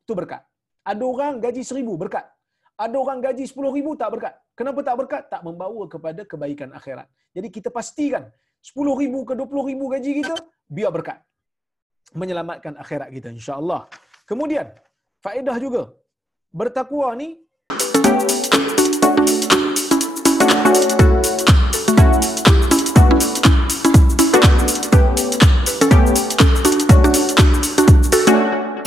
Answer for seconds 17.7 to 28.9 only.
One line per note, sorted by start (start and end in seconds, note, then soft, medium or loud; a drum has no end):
17.70 18.02 A3 medium
17.70 18.02 B3 medium
17.70 18.02 C#4 medium
17.70 18.02 G4 loud
17.80 open hi-hat loud
17.80 shaker medium
17.94 18.22 C#4 medium
17.94 18.22 A4 medium
17.94 closed hi-hat medium
17.94 shaker soft
18.04 18.29 A3 loud
18.04 18.29 B3 medium
18.04 18.29 C#4 medium
18.04 18.29 G4 loud
18.04 closed hi-hat medium
18.04 shaker soft
18.20 shaker soft
18.29 open hi-hat loud
18.29 shaker medium
18.44 closed hi-hat medium
18.44 shaker soft
18.53 18.73 C#4 medium
18.53 18.73 A4 medium
18.53 clap loud
18.53 closed hi-hat soft
18.53 shaker soft
18.69 shaker soft
18.78 19.07 D4 medium
18.78 19.07 F#4 loud
18.78 open hi-hat medium
18.78 shaker medium
18.85 closed hi-hat medium
18.93 closed hi-hat medium
18.93 shaker soft
19.02 20.37 A3 medium
19.02 20.37 C#4 medium
19.02 20.37 D4 medium
19.02 20.37 F#4 medium
19.02 closed hi-hat medium
19.02 shaker soft
19.17 19.45 D4 medium
19.17 19.45 F#4 medium
19.27 open hi-hat loud
19.27 shaker medium
19.42 closed hi-hat soft
19.42 shaker soft
19.51 19.81 D4 medium
19.51 19.81 F#4 medium
19.51 clap loud
19.51 closed hi-hat medium
19.51 shaker soft
19.76 open hi-hat medium
19.76 shaker medium
19.91 20.19 C#4 medium
19.91 20.19 E4 medium
19.91 closed hi-hat medium
19.91 shaker soft
20.01 closed hi-hat medium
20.01 shaker soft
20.16 shaker soft
20.25 20.46 C#4 medium
20.25 20.46 E4 medium
20.25 open hi-hat loud
20.25 shaker medium
20.40 20.61 A3 medium
20.40 20.61 C#4 medium
20.40 20.61 D4 medium
20.40 20.61 F#4 medium
20.40 closed hi-hat medium
20.40 shaker soft
20.50 clap loud
20.50 closed hi-hat soft
20.50 shaker soft
20.65 20.97 A3 medium
20.65 20.97 C#4 medium
20.65 20.97 D4 medium
20.65 20.97 F#4 medium
20.65 shaker soft
20.75 open hi-hat medium
20.75 shaker medium
20.82 closed hi-hat medium
20.89 closed hi-hat medium
20.89 shaker soft
20.99 21.95 A3 medium
20.99 21.95 C#4 medium
20.99 21.95 E4 medium
20.99 21.28 F#4 medium
20.99 21.95 F#4 medium
20.99 21.28 A4 loud
20.99 kick loud
20.99 closed hi-hat medium
20.99 shaker soft
21.24 open hi-hat loud
21.24 shaker medium
21.39 closed hi-hat soft
21.39 shaker soft
21.48 kick loud
21.48 clap loud
21.48 closed hi-hat medium
21.48 shaker soft
21.73 open hi-hat loud
21.73 shaker medium
21.88 22.15 A3 medium
21.88 22.15 F#4 medium
21.88 closed hi-hat soft
21.88 shaker soft
21.97 22.22 A3 loud
21.97 22.22 C#4 medium
21.97 22.22 E4 medium
21.97 22.22 F#4 loud
21.97 kick loud
21.97 closed hi-hat medium
21.97 shaker soft
22.13 shaker soft
22.22 open hi-hat loud
22.22 shaker medium
22.37 closed hi-hat medium
22.37 shaker soft
22.46 22.67 E4 medium
22.46 22.67 G4 medium
22.46 kick loud
22.46 clap loud
22.46 closed hi-hat soft
22.46 shaker soft
22.62 shaker soft
22.71 23.01 C#4 medium
22.71 23.01 E4 loud
22.71 open hi-hat medium
22.71 shaker medium
22.79 closed hi-hat medium
22.86 closed hi-hat soft
22.86 shaker soft
22.95 24.30 A3 medium
22.95 24.30 B3 medium
22.95 24.30 D4 medium
22.95 24.30 F#4 medium
22.95 kick loud
22.95 closed hi-hat medium
22.95 shaker soft
23.11 23.38 C#4 medium
23.11 23.38 E4 medium
23.20 open hi-hat loud
23.20 shaker medium
23.35 closed hi-hat medium
23.35 shaker soft
23.45 23.74 C#4 medium
23.45 23.74 E4 medium
23.45 kick loud
23.45 clap loud
23.45 closed hi-hat medium
23.45 shaker soft
23.70 open hi-hat medium
23.70 shaker medium
23.85 24.12 C#4 medium
23.85 24.12 E4 medium
23.85 closed hi-hat medium
23.85 shaker soft
23.94 kick loud
23.94 closed hi-hat medium
23.94 shaker soft
24.10 shaker soft
24.19 24.39 C#4 medium
24.19 24.39 E4 medium
24.19 open hi-hat loud
24.19 shaker medium
24.33 24.90 A3 medium
24.33 24.90 B3 medium
24.33 24.90 D4 medium
24.33 24.90 F#4 loud
24.33 closed hi-hat medium
24.33 shaker soft
24.43 kick loud
24.43 clap loud
24.43 closed hi-hat soft
24.43 shaker soft
24.59 shaker soft
24.68 open hi-hat medium
24.68 shaker medium
24.75 closed hi-hat medium
24.83 closed hi-hat medium
24.83 shaker soft
24.92 25.88 A3 medium
24.92 25.89 B3 medium
24.92 25.89 C#4 medium
24.92 25.22 G4 medium
24.92 25.89 G4 medium
24.92 25.22 B4 loud
24.92 kick loud
24.92 closed hi-hat medium
24.92 shaker soft
25.17 open hi-hat loud
25.17 shaker medium
25.32 closed hi-hat medium
25.32 shaker soft
25.41 kick loud
25.41 clap loud
25.41 closed hi-hat medium
25.41 shaker soft
25.66 open hi-hat medium
25.66 shaker medium
25.81 26.09 C#4 medium
25.81 26.09 A4 medium
25.81 closed hi-hat medium
25.81 shaker soft
25.91 26.15 A3 loud
25.91 26.15 B3 medium
25.91 26.16 C#4 medium
25.91 26.16 G4 loud
25.91 kick loud
25.91 closed hi-hat medium
25.91 shaker soft
26.07 shaker soft
26.16 open hi-hat loud
26.16 shaker medium
26.30 closed hi-hat medium
26.30 shaker soft
26.40 26.60 C#4 medium
26.40 26.60 A4 medium
26.40 kick loud
26.40 clap loud
26.40 closed hi-hat soft
26.40 shaker soft
26.56 shaker soft
26.65 26.94 D4 medium
26.65 26.94 F#4 loud
26.65 open hi-hat medium
26.65 shaker medium
26.72 closed hi-hat medium
26.80 closed hi-hat medium
26.80 shaker soft
26.89 28.23 A3 medium
26.89 28.24 C#4 medium
26.89 28.24 D4 medium
26.89 28.24 F#4 medium
26.89 kick loud
26.89 closed hi-hat medium
26.89 shaker soft
27.04 27.32 D4 medium
27.04 27.32 F#4 loud
27.04 shaker soft
27.14 open hi-hat loud
27.14 shaker medium
27.29 closed hi-hat medium
27.29 shaker soft
27.38 27.68 D4 medium
27.38 27.68 F#4 medium
27.38 kick loud
27.38 clap loud
27.38 closed hi-hat medium
27.38 shaker soft
27.54 shaker soft
27.63 open hi-hat medium
27.63 shaker medium
27.78 28.06 D4 medium
27.78 28.06 F#4 medium
27.78 closed hi-hat medium
27.78 shaker soft
27.88 kick loud
27.88 closed hi-hat medium
27.88 shaker soft
28.03 shaker soft
28.12 28.33 F#4 medium
28.12 28.33 A4 medium
28.12 open hi-hat loud
28.12 shaker medium
28.27 28.37 A3 medium
28.27 28.37 C#4 medium
28.27 28.37 D4 medium
28.27 28.37 F#4 loud
28.27 closed hi-hat medium
28.27 shaker soft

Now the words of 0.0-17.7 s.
Itu berkat. Ada orang gaji seribu berkat. Ada orang gaji sepuluh ribu tak berkat. Kenapa tak berkat? Tak membawa kepada kebaikan akhirat. Jadi kita pastikan sepuluh ribu ke dua puluh ribu gaji kita, biar berkat. Menyelamatkan akhirat kita insyaAllah. Kemudian, faedah juga. Bertakwa ni